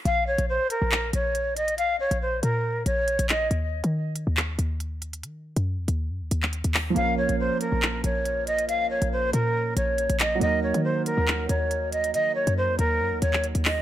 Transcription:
<<
  \new Staff \with { instrumentName = "Flute" } { \time 4/4 \key bes \minor \tempo 4 = 139 f''8 des''8 c''8 bes'4 des''4 ees''8 | f''8 des''8 c''8 bes'4 des''4 ees''8 | r1 | r1 |
f''8 des''8 c''8 bes'4 des''4 ees''8 | f''8 des''8 c''8 bes'4 des''4 ees''8 | ees''8 des''8 c''8 bes'4 des''4 ees''8 | ees''8 des''8 c''8 bes'4 des''4 ees''8 | }
  \new Staff \with { instrumentName = "Grand piano" } { \time 4/4 \key bes \minor r1 | r1 | r1 | r1 |
<f bes des' bes'>1~ | <f bes des' bes'>1 | <ges bes ees' bes'>1~ | <ges bes ees' bes'>1 | }
  \new Staff \with { instrumentName = "808-style bass" } { \clef bass \time 4/4 \key bes \minor bes,,8. bes,,8 r8 bes,,8. bes,,4.~ | bes,,8. bes,,8. bes,4 bes,,8. bes,,8. | ees,8. ees4 ees,8. ees,4. | ees8. ges,8 f,16 ees,8 ges,16 ees,16 ees,8. ees,8. |
bes,,8. bes,,8 r8 bes,,8. bes,,4.~ | bes,,8. bes,,8. bes,4 bes,,8. bes,,8. | ees,8. ees4 ees,8. ees,4. | ees8. ges,8 f,16 ees,8 ges,16 ees,16 ees,8. ees,8. | }
  \new DrumStaff \with { instrumentName = "Drums" } \drummode { \time 4/4 hh8. hh16 r8 hh8 hc8 hh8 hh8 hh16 hh16 | hh8. hh16 r8 hh8 r8 hh8 hh16 hh16 <hc hh>8 | hh8. hh16 r8 hh8 hc8 hh8 hh8 hh16 hh16 | hh8. hh16 r8 hh8 r8 hh16 hc16 hh16 hh16 <hc hho>8 |
hh8. hh16 r8 hh8 hc8 hh8 hh8 hh16 hh16 | hh8. hh16 r8 hh8 r8 hh8 hh16 hh16 <hc hh>8 | hh8. hh16 r8 hh8 hc8 hh8 hh8 hh16 hh16 | hh8. hh16 r8 hh8 r8 hh16 hc16 hh16 hh16 <hc hho>8 | }
>>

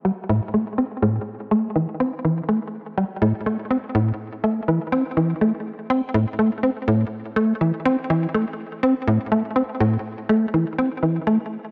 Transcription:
\new Staff \with { instrumentName = "Analog synth bass" } { \time 4/4 \key a \minor \tempo 4 = 123 g8 a,8 a8 c'8 a,8 r8 a8 e8 | c'8 e8 a8 r8 g8 a,8 a8 c'8 | a,8 r8 a8 e8 c'8 e8 a8 r8 | c'8 a,8 a8 c'8 a,8 r8 a8 e8 |
c'8 e8 a8 r8 c'8 a,8 a8 c'8 | a,8 r8 a8 e8 c'8 e8 a8 r8 | }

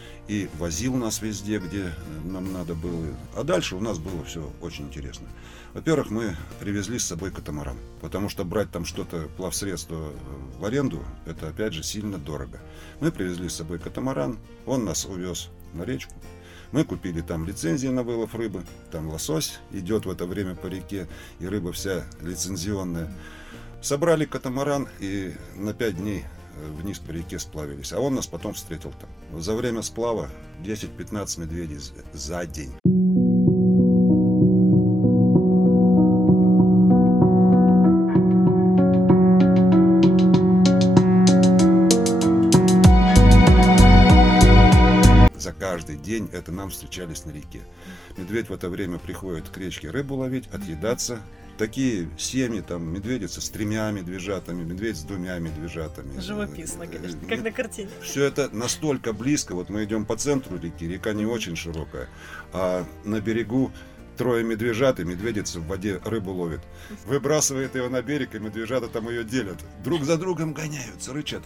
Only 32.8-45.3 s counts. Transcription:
<<
  \new Staff \with { instrumentName = "String section" } { \time 4/4 \key fis \mixolydian \tempo 4 = 96 r1 | r1 | r1 | r1 |
<gis dis' b' fis''>1 | }
  \new Staff \with { instrumentName = "Felt piano" } { \time 4/4 \key fis \mixolydian fis8 b8 fis8 b8 dis'8 fis8 fis8 b8 | fis8 b8 dis'8 fis8 fis8 b8 fis8 b8 | e'8 fis8 fis8 cis'8 fis8 cis'8 e'8 fis8 | fis8 cis'8 fis8 cis'8 e'8 ais8 e'8 fis8 |
fis8 b8 fis8 b8 dis'8 fis8 fis8 b8 | }
  \new Staff \with { instrumentName = "Analog synth bass" } { \clef bass \time 4/4 \key fis \mixolydian r1 | r1 | r1 | r1 |
r8 gis,,8 r8 fis,,8 r8 gis,,8 r8 gis,,8 | }
  \new DrumStaff \with { instrumentName = "Drums" } \drummode { \time 4/4 hh8 hh16 hh16 r8 hh16 hh16 hh8 hh16 hh16 hh8 hh16 hh16 | hh8 hh16 hh16 hh8 hh16 hh16 hh8 hh16 hh16 hh8 hh16 hh16 | hh8 hh16 hh16 hh8 hh16 hh16 hh8 hh16 hh16 hh8 hh16 hh16 | hh8 hh16 hh16 hh8 hh16 hh16 hh8 hh16 hh16 hh8 hh16 hh16 |
<hh bd>8 hh16 hh16 <hh bd>16 hh16 hh8 <hh bd>8 hh8 <hh bd>8 hh8 | }
>>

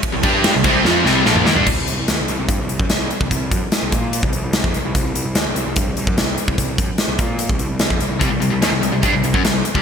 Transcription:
<<
  \new Staff \with { instrumentName = "Overdriven electric guitar" } { \clef bass \time 4/4 \key c \minor \tempo 4 = 147 r16 <c g>16 <g d' g'>8. <c g>16 <c g c'>8 <f c' f'>8 <c g c'>8 <bes, f bes>8 <ees bes>16 <g d'>16 | r1 | r1 | r1 |
r1 | <c g>16 <c g>16 <c g>16 <c g>16 <ees bes>16 <c g>16 <c g>16 <c g>16 <g d'>16 <c g>16 <c g>16 <fis des'>16 <c g>8 r16 <c g>16 | }
  \new Staff \with { instrumentName = "Overdriven electric guitar" } { \clef bass \time 4/4 \key c \minor r16 <c g>16 <g d' g'>8. <c g>16 <c g c'>8 <f c' f'>8 <c g c'>8 <bes, f bes>8 <ees bes>16 <g d'>16 | r1 | r1 | r1 |
r1 | <c g>16 <c g>16 <c g>16 <c g>16 <ees bes>16 <c g>16 <c g>16 <c g>16 <g d'>16 <c g>16 <c g>16 <fis des'>16 <c g>8 r16 <c g>16 | }
  \new Staff \with { instrumentName = "Overdriven electric guitar" } { \clef bass \time 4/4 \key c \minor r16 <c g>16 <g d' g'>8. <c g>16 <c g c'>8 <f c' f'>8 <c g c'>8 <bes, f bes>8 <ees bes>16 <g d'>16 | r1 | r1 | r1 |
r1 | r1 | }
  \new Staff \with { instrumentName = "Picked electric bass" } { \clef bass \time 4/4 \key c \minor r16 c,16 g,8. c,16 c,8 f,8 c,8 bes,,8 ees,16 g,16 | c,16 c,16 c,16 c,16 ees,16 c,16 c,16 c,16 g,16 c,16 c,16 fis,16 c,8 r16 c,16 | c,8 fis,16 r8 c,16 bes,8. c,16 c,16 c,8 f,16 c,16 c,16 | c,16 c,16 c,16 c,16 ees,16 c,16 c,16 c,16 g,16 c,16 c,16 fis,16 c,8 r16 c,16 |
c,8 fis,16 r8 c,16 bes,8. c,16 c,16 c,8 f,16 c,16 c,16 | c,16 c,16 c,16 c,16 ees,16 c,16 c,16 c,16 g,16 c,16 c,16 fis,16 c,8 r16 c,16 | }
  \new DrumStaff \with { instrumentName = "Drums" } \drummode { \time 4/4 <bd cymr>8 <bd cymr>8 <cymr sn>8 <bd cymr sn>8 sn8 sn8 sn16 toml16 sn16 tomfh16 | <cymc bd>8 hh8 <hh sn>8 hh8 <hh bd>8 hh16 bd16 <hh sn>8 hh16 bd16 | <hh bd>8 <hh bd>8 <hh sn>8 <hh bd>8 hh16 bd16 hh8 <hh sn>16 bd16 hh8 | <hh bd>8 hh8 <hh sn>8 hh8 <hh bd>8 hh16 bd16 <hh sn>8 hh16 bd16 |
<hh bd>8 <hh bd>8 <hh sn>8 <hh bd>8 hh16 bd16 hh8 <hh sn>16 bd16 hh8 | <hh bd>8 hh8 <hh sn>8 hh8 <hh bd>8 hh16 bd16 <hh sn>8 hh16 bd16 | }
>>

